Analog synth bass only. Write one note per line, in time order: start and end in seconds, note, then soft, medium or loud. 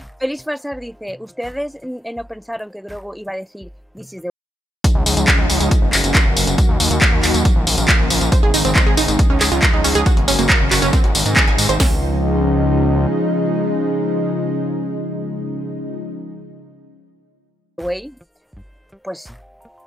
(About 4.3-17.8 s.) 4.95 5.04 C#2 medium
5.06 5.15 C#2 loud
5.17 5.26 C#2 medium
5.39 5.48 C#2 medium
5.49 5.58 C#2 medium
5.60 5.69 C#2 loud
5.82 5.91 F#1 medium
5.93 6.02 F#1 loud
6.04 6.13 F#1 loud
6.25 6.34 F#1 medium
6.36 6.45 F#1 loud
6.47 6.56 F#1 loud
6.69 6.78 D#2 medium
6.80 6.89 D#2 loud
6.91 7.00 D#2 medium
7.13 7.21 D#2 medium
7.23 7.32 D#2 medium
7.34 7.43 D#2 loud
7.56 7.65 A#1 medium
7.67 7.76 A#1 loud
7.78 7.87 A#1 loud
7.99 8.08 A#1 medium
8.10 8.19 A#1 loud
8.21 8.30 A#1 medium
8.43 8.52 G#1 medium
8.54 8.63 G#1 loud
8.65 8.74 G#1 medium
8.87 8.95 G#1 medium
8.97 9.06 G#1 medium
9.08 9.17 G#1 loud
9.30 9.39 C#2 medium
9.41 9.50 C#2 loud
9.52 9.61 C#2 loud
9.73 9.82 C#2 medium
9.84 9.93 C#2 loud
9.95 10.04 C#2 medium
10.17 10.26 F#1 medium
10.28 10.37 F#1 loud
10.39 10.48 F#1 medium
10.60 10.69 F#1 medium
10.71 10.80 F#1 loud
10.82 10.91 F#1 medium
11.04 11.13 G#1 medium
11.15 11.24 G#1 loud
11.26 11.34 G#2 loud
11.47 11.56 G#1 medium
11.58 11.67 G#2 loud
11.69 11.78 G#1 loud
11.80 13.06 C#2 loud